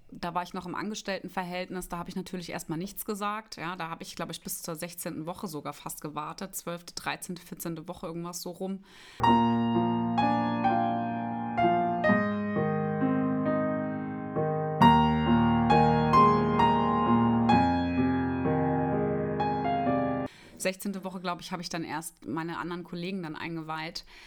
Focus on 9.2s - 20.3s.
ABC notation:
X:1
M:6/8
L:1/16
Q:3/8=44
K:Bbmix
V:1 name="Grand piano"
b4 a2 g4 f2 | e8 z4 | b4 a2 c'2 b4 | a8 a f d2 |]
V:2 name="Grand piano" clef=bass
B,,2 F,2 D2 F4 F,2 | A,,2 E,2 C2 E4 E,2 | E,,2 B,,2 E,2 A,4 B,,2 | F,,2 C,2 E,2 A,4 C,2 |]